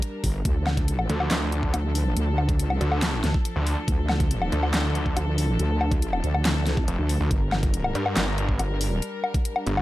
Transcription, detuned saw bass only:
0, 0, Header, 1, 2, 480
1, 0, Start_track
1, 0, Key_signature, -1, "minor"
1, 0, Tempo, 428571
1, 505, Time_signature, 4, 2, 24, 8
1, 10997, End_track
2, 0, Start_track
2, 0, Title_t, "Detuned saw bass"
2, 0, Program_c, 0, 39
2, 1226, Note_on_c, 0, 38, 96
2, 1446, Note_off_c, 0, 38, 0
2, 1466, Note_on_c, 0, 38, 97
2, 1926, Note_off_c, 0, 38, 0
2, 3144, Note_on_c, 0, 38, 95
2, 3606, Note_off_c, 0, 38, 0
2, 3985, Note_on_c, 0, 38, 97
2, 4206, Note_off_c, 0, 38, 0
2, 5065, Note_on_c, 0, 38, 95
2, 5286, Note_off_c, 0, 38, 0
2, 5305, Note_on_c, 0, 38, 101
2, 5766, Note_off_c, 0, 38, 0
2, 7706, Note_on_c, 0, 29, 95
2, 7806, Note_off_c, 0, 29, 0
2, 8066, Note_on_c, 0, 38, 96
2, 8166, Note_off_c, 0, 38, 0
2, 8905, Note_on_c, 0, 43, 94
2, 9126, Note_off_c, 0, 43, 0
2, 9144, Note_on_c, 0, 31, 96
2, 9606, Note_off_c, 0, 31, 0
2, 10824, Note_on_c, 0, 31, 92
2, 10997, Note_off_c, 0, 31, 0
2, 10997, End_track
0, 0, End_of_file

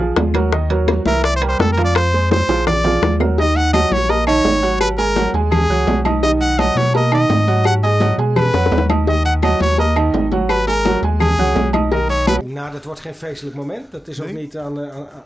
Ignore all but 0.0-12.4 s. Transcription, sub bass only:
0, 0, Header, 1, 2, 480
1, 0, Start_track
1, 0, Key_signature, -6, "minor"
1, 0, Tempo, 356083
1, 709, Time_signature, 4, 2, 24, 8
1, 16727, End_track
2, 0, Start_track
2, 0, Title_t, "Sub bass"
2, 0, Program_c, 0, 38
2, 0, Note_on_c, 0, 34, 91
2, 172, Note_off_c, 0, 34, 0
2, 219, Note_on_c, 0, 39, 87
2, 1349, Note_off_c, 0, 39, 0
2, 1420, Note_on_c, 0, 36, 97
2, 2096, Note_off_c, 0, 36, 0
2, 2145, Note_on_c, 0, 41, 89
2, 3273, Note_off_c, 0, 41, 0
2, 3347, Note_on_c, 0, 34, 98
2, 4021, Note_off_c, 0, 34, 0
2, 4069, Note_on_c, 0, 39, 89
2, 5195, Note_off_c, 0, 39, 0
2, 5274, Note_on_c, 0, 34, 97
2, 5945, Note_off_c, 0, 34, 0
2, 5987, Note_on_c, 0, 32, 81
2, 7114, Note_off_c, 0, 32, 0
2, 7193, Note_on_c, 0, 39, 92
2, 7641, Note_off_c, 0, 39, 0
2, 7672, Note_on_c, 0, 37, 77
2, 7897, Note_off_c, 0, 37, 0
2, 7915, Note_on_c, 0, 35, 87
2, 9036, Note_off_c, 0, 35, 0
2, 9103, Note_on_c, 0, 47, 102
2, 9777, Note_off_c, 0, 47, 0
2, 9831, Note_on_c, 0, 44, 89
2, 10953, Note_off_c, 0, 44, 0
2, 11025, Note_on_c, 0, 47, 89
2, 11475, Note_off_c, 0, 47, 0
2, 11507, Note_on_c, 0, 41, 79
2, 11732, Note_off_c, 0, 41, 0
2, 11747, Note_on_c, 0, 39, 97
2, 12869, Note_off_c, 0, 39, 0
2, 12946, Note_on_c, 0, 39, 92
2, 13616, Note_off_c, 0, 39, 0
2, 13659, Note_on_c, 0, 32, 86
2, 14784, Note_off_c, 0, 32, 0
2, 14857, Note_on_c, 0, 39, 104
2, 15307, Note_off_c, 0, 39, 0
2, 15336, Note_on_c, 0, 37, 77
2, 15563, Note_off_c, 0, 37, 0
2, 15577, Note_on_c, 0, 35, 80
2, 16700, Note_off_c, 0, 35, 0
2, 16727, End_track
0, 0, End_of_file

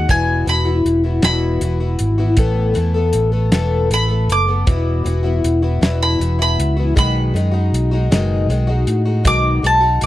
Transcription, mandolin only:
0, 0, Header, 1, 2, 480
1, 0, Start_track
1, 0, Key_signature, 4, "major"
1, 0, Tempo, 763359
1, 57, Time_signature, 6, 3, 24, 8
1, 6328, End_track
2, 0, Start_track
2, 0, Title_t, "Mandolin"
2, 0, Program_c, 0, 25
2, 66, Note_on_c, 0, 80, 84
2, 295, Note_off_c, 0, 80, 0
2, 308, Note_on_c, 0, 83, 86
2, 770, Note_off_c, 0, 83, 0
2, 783, Note_on_c, 0, 83, 104
2, 2199, Note_off_c, 0, 83, 0
2, 2475, Note_on_c, 0, 83, 93
2, 2702, Note_off_c, 0, 83, 0
2, 2717, Note_on_c, 0, 86, 85
2, 3766, Note_off_c, 0, 86, 0
2, 3789, Note_on_c, 0, 83, 84
2, 4019, Note_off_c, 0, 83, 0
2, 4036, Note_on_c, 0, 83, 94
2, 4379, Note_off_c, 0, 83, 0
2, 4392, Note_on_c, 0, 83, 107
2, 5322, Note_off_c, 0, 83, 0
2, 5830, Note_on_c, 0, 86, 101
2, 6059, Note_off_c, 0, 86, 0
2, 6076, Note_on_c, 0, 81, 85
2, 6301, Note_off_c, 0, 81, 0
2, 6328, End_track
0, 0, End_of_file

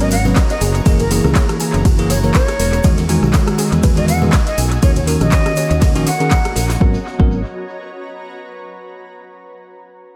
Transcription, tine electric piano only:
0, 0, Header, 1, 2, 480
1, 0, Start_track
1, 0, Key_signature, 5, "minor"
1, 0, Tempo, 495868
1, 832, Time_signature, 4, 2, 24, 8
1, 9831, End_track
2, 0, Start_track
2, 0, Title_t, "Tine electric piano"
2, 0, Program_c, 0, 4
2, 2, Note_on_c, 0, 54, 94
2, 4, Note_on_c, 0, 59, 88
2, 6, Note_on_c, 0, 61, 91
2, 7, Note_on_c, 0, 70, 102
2, 134, Note_off_c, 0, 54, 0
2, 134, Note_off_c, 0, 59, 0
2, 135, Note_off_c, 0, 61, 0
2, 136, Note_off_c, 0, 70, 0
2, 242, Note_on_c, 0, 54, 86
2, 244, Note_on_c, 0, 59, 74
2, 245, Note_on_c, 0, 61, 77
2, 247, Note_on_c, 0, 71, 88
2, 374, Note_off_c, 0, 54, 0
2, 374, Note_off_c, 0, 59, 0
2, 375, Note_off_c, 0, 61, 0
2, 376, Note_off_c, 0, 71, 0
2, 830, Note_on_c, 0, 52, 101
2, 832, Note_on_c, 0, 58, 90
2, 835, Note_on_c, 0, 68, 110
2, 982, Note_off_c, 0, 52, 0
2, 983, Note_off_c, 0, 58, 0
2, 984, Note_off_c, 0, 68, 0
2, 1067, Note_on_c, 0, 52, 84
2, 1072, Note_on_c, 0, 58, 78
2, 1077, Note_on_c, 0, 68, 99
2, 1891, Note_off_c, 0, 52, 0
2, 1893, Note_off_c, 0, 58, 0
2, 1896, Note_off_c, 0, 68, 0
2, 1922, Note_on_c, 0, 52, 96
2, 1925, Note_on_c, 0, 58, 93
2, 1927, Note_on_c, 0, 68, 108
2, 2054, Note_off_c, 0, 52, 0
2, 2055, Note_off_c, 0, 58, 0
2, 2056, Note_off_c, 0, 68, 0
2, 2162, Note_on_c, 0, 52, 83
2, 2165, Note_on_c, 0, 58, 76
2, 2167, Note_on_c, 0, 70, 94
2, 2294, Note_off_c, 0, 52, 0
2, 2295, Note_off_c, 0, 58, 0
2, 2296, Note_off_c, 0, 70, 0
2, 2750, Note_on_c, 0, 51, 104
2, 2752, Note_on_c, 0, 56, 90
2, 2755, Note_on_c, 0, 66, 112
2, 2902, Note_off_c, 0, 51, 0
2, 2903, Note_off_c, 0, 56, 0
2, 2904, Note_off_c, 0, 66, 0
2, 2988, Note_on_c, 0, 51, 89
2, 2992, Note_on_c, 0, 56, 79
2, 2997, Note_on_c, 0, 66, 94
2, 3811, Note_off_c, 0, 51, 0
2, 3813, Note_off_c, 0, 56, 0
2, 3816, Note_off_c, 0, 66, 0
2, 3843, Note_on_c, 0, 51, 97
2, 3845, Note_on_c, 0, 56, 90
2, 3848, Note_on_c, 0, 66, 104
2, 3974, Note_off_c, 0, 51, 0
2, 3975, Note_off_c, 0, 56, 0
2, 3976, Note_off_c, 0, 66, 0
2, 4083, Note_on_c, 0, 51, 85
2, 4085, Note_on_c, 0, 56, 79
2, 4087, Note_on_c, 0, 68, 90
2, 4214, Note_off_c, 0, 51, 0
2, 4215, Note_off_c, 0, 56, 0
2, 4216, Note_off_c, 0, 68, 0
2, 4670, Note_on_c, 0, 51, 105
2, 4672, Note_on_c, 0, 61, 94
2, 4674, Note_on_c, 0, 66, 112
2, 4822, Note_off_c, 0, 51, 0
2, 4823, Note_off_c, 0, 61, 0
2, 4824, Note_off_c, 0, 66, 0
2, 4907, Note_on_c, 0, 51, 88
2, 4912, Note_on_c, 0, 61, 79
2, 4917, Note_on_c, 0, 66, 100
2, 5731, Note_off_c, 0, 51, 0
2, 5733, Note_off_c, 0, 61, 0
2, 5735, Note_off_c, 0, 66, 0
2, 5763, Note_on_c, 0, 51, 102
2, 5766, Note_on_c, 0, 61, 96
2, 5768, Note_on_c, 0, 66, 111
2, 5894, Note_off_c, 0, 51, 0
2, 5895, Note_off_c, 0, 61, 0
2, 5896, Note_off_c, 0, 66, 0
2, 6003, Note_on_c, 0, 51, 84
2, 6006, Note_on_c, 0, 61, 79
2, 6008, Note_on_c, 0, 68, 92
2, 6134, Note_off_c, 0, 51, 0
2, 6135, Note_off_c, 0, 61, 0
2, 6136, Note_off_c, 0, 68, 0
2, 6586, Note_on_c, 0, 54, 88
2, 6591, Note_on_c, 0, 59, 77
2, 6595, Note_on_c, 0, 61, 77
2, 6600, Note_on_c, 0, 70, 95
2, 6733, Note_off_c, 0, 54, 0
2, 6735, Note_off_c, 0, 59, 0
2, 6737, Note_off_c, 0, 61, 0
2, 6740, Note_off_c, 0, 70, 0
2, 6959, Note_on_c, 0, 54, 88
2, 6964, Note_on_c, 0, 59, 83
2, 6968, Note_on_c, 0, 61, 82
2, 6973, Note_on_c, 0, 70, 95
2, 7136, Note_off_c, 0, 54, 0
2, 7138, Note_off_c, 0, 59, 0
2, 7141, Note_off_c, 0, 61, 0
2, 7143, Note_off_c, 0, 70, 0
2, 9831, End_track
0, 0, End_of_file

